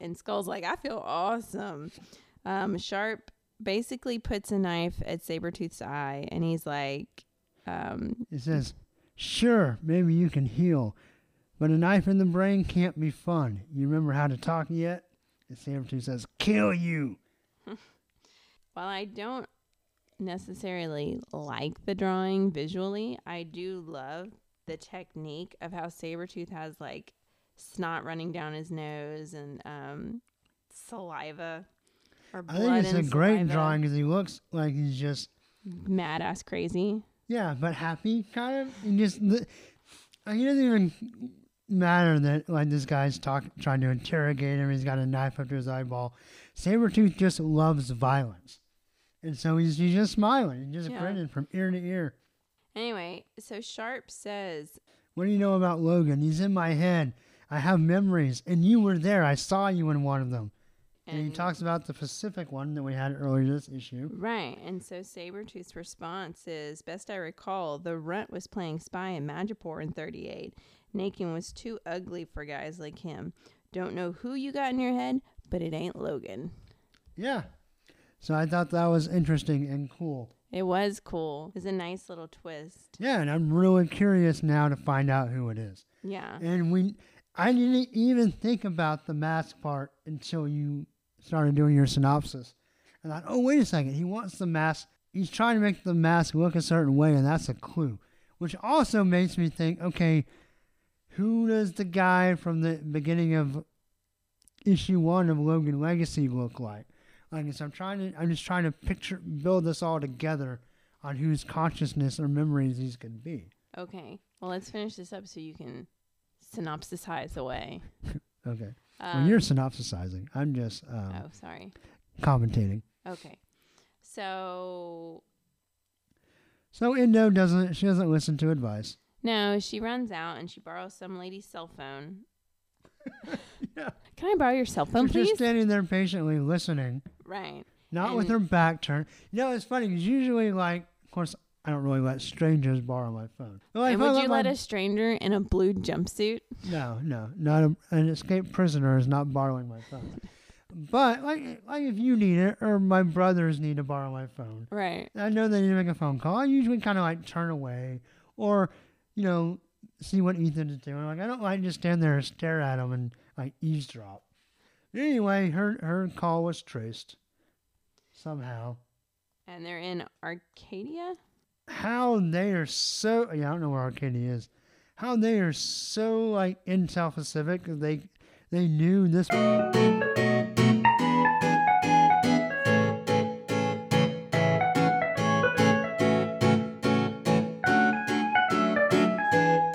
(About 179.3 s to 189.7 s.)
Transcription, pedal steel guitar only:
179.33 179.59 D#5 medium
179.59 179.73 F#4 soft
179.75 180.01 A4 medium
180.01 180.15 C#5 medium
180.16 180.32 D#5 loud
180.85 180.99 A#5 loud
180.99 181.25 B5 loud
181.25 181.39 A5 medium
181.42 181.68 G#5 loud
181.67 181.82 F#5 loud
181.82 182.09 G#5 loud
182.10 182.24 F#5 medium
182.25 182.51 E5 medium
182.50 182.90 C#5 loud
184.33 184.60 E5 medium
184.61 184.74 F#5 medium
184.75 185.00 F#5 medium
185.02 185.16 E5 medium
185.15 185.44 C#5 medium
185.43 185.58 B4 medium
185.55 185.84 C#5 medium
185.84 186.64 E5 medium
187.64 187.90 F#5 medium
187.93 188.35 G#5 medium
188.35 188.49 F#5 medium
188.48 188.76 E5 medium
188.76 188.89 D5 medium
188.90 189.18 E5 medium
189.18 189.75 G#5 medium

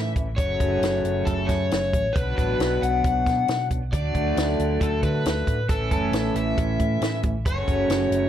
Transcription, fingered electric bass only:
0.00 0.14 A2 medium
0.15 0.36 A1 medium
0.38 0.58 F#1 medium
0.60 0.80 F#1 medium
0.81 1.02 F#1 medium
1.04 1.24 F#1 medium
1.26 1.47 F#1 medium
1.49 1.69 F#2 medium
1.71 1.91 F#1 medium
1.93 2.13 A1 medium
2.16 2.36 B1 medium
2.38 2.58 A1 medium
2.59 2.79 B1 medium
2.82 3.02 B1 medium
3.04 3.24 B1 medium
3.26 3.46 B2 medium
3.49 3.68 B2 medium
3.70 3.90 B1 medium
3.92 4.12 D2 medium
4.15 4.35 D2 medium
4.36 4.57 D2 medium
4.59 4.79 D2 medium
4.81 5.01 D2 medium
5.03 5.23 D3 medium
5.25 5.45 D2 medium
5.47 5.67 A2 medium
5.69 5.89 A1 medium
5.92 6.11 F#1 medium
6.11 6.32 A1 medium
6.34 6.55 A1 medium
6.58 6.78 A1 medium
6.79 7.00 A2 medium
7.01 7.21 A2 medium
7.23 7.44 A1 medium
7.46 7.66 F#1 medium
7.68 7.88 F#1 medium
7.88 8.09 F#1 medium
8.10 8.28 F#1 medium

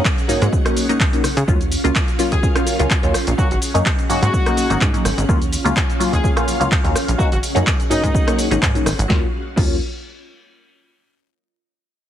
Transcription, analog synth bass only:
0.29 0.39 G#2 soft
0.42 0.49 G#2 loud
1.24 1.34 C#3 soft
1.37 1.44 C#3 loud
1.48 1.77 D#2 medium
1.85 1.91 C#2 medium
2.32 2.39 D#2 loud
2.80 2.87 C#2 medium
3.03 3.14 D#2 loud
3.14 3.25 A#1 soft
3.27 3.34 A#1 loud
3.51 3.58 G#1 medium
3.75 3.82 F#2 medium
4.10 4.20 G#2 soft
4.22 4.29 G#2 loud
4.70 4.77 G#1 medium
4.81 4.97 G#2 loud
5.05 5.13 G#1 medium
5.18 5.25 G#1 loud
5.29 5.58 D#2 medium
5.66 5.72 C#2 medium
6.13 6.20 D#2 loud
6.61 6.68 C#2 medium
6.85 6.95 D#2 loud
6.96 7.06 A#1 soft
7.08 7.15 A#1 loud
7.32 7.39 G#1 medium
7.56 7.63 F#2 medium
7.91 8.01 G#2 soft
8.03 8.10 G#2 loud
8.51 8.58 G#1 medium
8.62 8.78 G#2 loud
8.86 8.94 G#1 medium
8.99 9.06 G#1 loud
9.10 9.24 D#2 loud
9.57 9.80 D#2 loud

